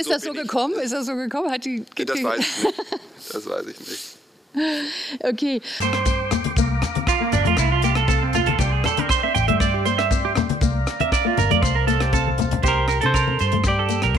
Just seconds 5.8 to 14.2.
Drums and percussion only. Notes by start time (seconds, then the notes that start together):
5.80 closed hi-hat, maracas
5.93 cross-stick, closed hi-hat
6.05 kick, closed hi-hat, maracas
6.31 cross-stick, closed hi-hat, low conga, maracas
6.44 closed hi-hat, high conga
6.56 kick, closed hi-hat, maracas
6.82 cross-stick, closed hi-hat, low conga, maracas
6.95 closed hi-hat, high conga
7.07 kick, cross-stick, closed hi-hat, maracas
7.32 closed hi-hat, high conga, low conga, maracas
7.45 closed hi-hat, high conga
7.57 kick, cross-stick, closed hi-hat, maracas
7.82 closed hi-hat, maracas
7.95 cross-stick, closed hi-hat
8.08 kick, closed hi-hat, maracas
8.33 closed hi-hat, low conga, maracas
8.46 closed hi-hat, high conga
8.59 kick, closed hi-hat, maracas
8.84 cross-stick, closed hi-hat, low conga, maracas
8.97 closed hi-hat, high conga
9.09 kick, cross-stick, closed hi-hat, maracas
9.35 closed hi-hat, low conga, maracas
9.48 closed hi-hat, high conga
9.60 kick, cross-stick, closed hi-hat, maracas
9.85 closed hi-hat, maracas
9.99 cross-stick, closed hi-hat
10.11 kick, closed hi-hat, maracas
10.35 cross-stick, closed hi-hat, low conga, maracas
10.49 closed hi-hat, high conga
10.61 kick, closed hi-hat, maracas
10.87 cross-stick, closed hi-hat, maracas
11.00 closed hi-hat, high conga
11.12 kick, cross-stick, closed hi-hat, maracas
11.37 closed hi-hat, low conga, maracas
11.51 closed hi-hat, high conga
11.63 kick, cross-stick, closed hi-hat, maracas
11.88 closed hi-hat, maracas
12.00 cross-stick, closed hi-hat
12.13 kick, closed hi-hat, maracas
12.27 high conga
12.38 closed hi-hat, low conga, maracas
12.51 closed hi-hat, low conga
12.63 kick, closed hi-hat, maracas
12.88 cross-stick, closed hi-hat, maracas
13.01 closed hi-hat
13.14 kick, cross-stick, closed hi-hat, maracas
13.28 high conga
13.39 closed hi-hat, maracas
13.52 closed hi-hat, high conga
13.64 kick, cross-stick, closed hi-hat, maracas
13.89 closed hi-hat, maracas
14.02 cross-stick, closed hi-hat
14.15 kick, closed hi-hat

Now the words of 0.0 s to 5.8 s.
ist so das so gekommen? Ist das so gekommen? Hat die, das weiß ich nicht. Das weiß ich nicht. Okay,